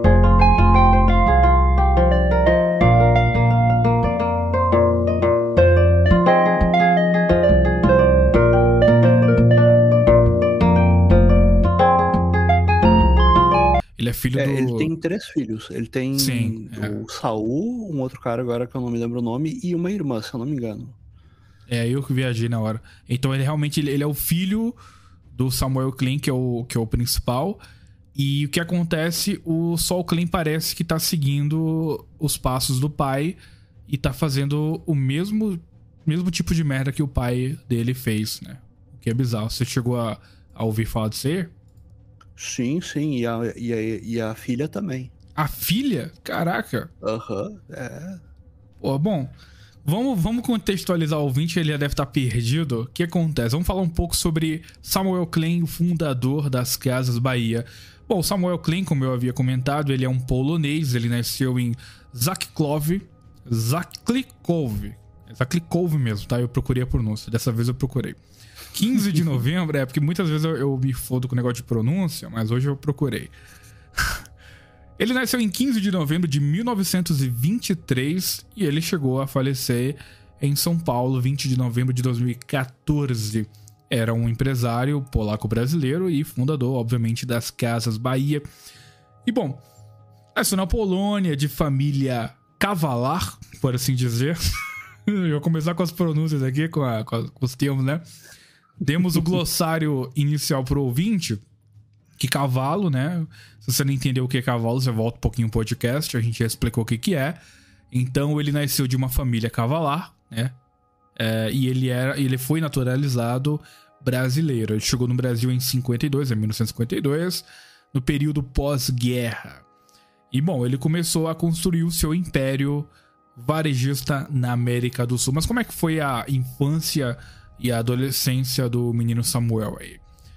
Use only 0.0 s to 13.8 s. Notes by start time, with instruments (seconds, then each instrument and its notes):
Already playing: kora A#3 C5 D#5
0.04 upright bass F1, kora F3 G#4
0.23 kora F4
0.39 kora C5, soft synth lead G#5
0.58 upright bass F1, kora F4
0.74 kora C5, soft synth lead G5
0.93 kora C5
1.08 kora F4, soft synth lead F5
1.26 upright bass C2, kora G#4
1.43 kora F4
1.78 kora G4
1.97 kora F3
2.11 soft synth lead D5
2.31 kora A#4
2.46 kora F3, soft synth lead D#5
2.81 upright bass A#1, kora A#2 D5, soft synth lead F5
3.00 kora A#4
3.15 kora F5, soft synth lead F5
3.35 upright bass A#1, kora A#3
3.50 kora F5
3.70 kora F5
3.84 kora A#3
4.03 upright bass F2, kora D5
4.20 kora A#3
4.54 kora C5
4.72 kora A#2
5.07 kora D#5
5.22 kora A#2
5.57 upright bass F2, kora F3, soft synth lead C5
5.76 kora D5
6.06 soft synth lead D5
6.10 upright bass F3, kora F4
6.26 kora C4 G#4, soft synth lead D#5
6.45 kora G#4
6.61 upright bass F3
6.74 soft synth lead F5
6.80 kora G#4
6.97 soft synth lead D#5
7.14 kora G#4
7.29 upright bass F2, kora F3
7.43 soft synth lead D5
7.49 upright bass C2
7.65 kora G#4
7.83 upright bass C2, kora F4
7.89 soft synth lead C5
7.99 kora D5
8.34 upright bass A#1, kora A#2, soft synth lead A#4
8.53 kora G5
8.82 soft synth lead D5
8.88 upright bass A#2, kora A#4
9.03 kora F3 D5, soft synth lead C5
9.22 kora D5
9.28 soft synth lead A#4
9.37 upright bass A#2
9.51 soft synth lead D5
9.57 kora D4
9.92 kora D5
10.07 upright bass A#1, kora A#2
10.26 upright bass F2
10.42 kora D5
10.61 upright bass F2, kora A#3
10.76 kora G5
11.10 upright bass F1, kora F3
11.29 kora D5
11.63 upright bass F2, kora F4
11.79 kora C4 G#4
11.99 kora G#4
12.14 upright bass F2
12.33 kora G#4
12.49 soft synth lead F5
12.68 kora G#4, soft synth lead G#5
12.82 upright bass F1, kora F3, soft synth lead A#5
13.00 upright bass C2
13.17 kora G#4, soft synth lead C6
13.35 upright bass C2, kora F4
13.51 kora D5, soft synth lead G#5
13.74 soft synth lead F5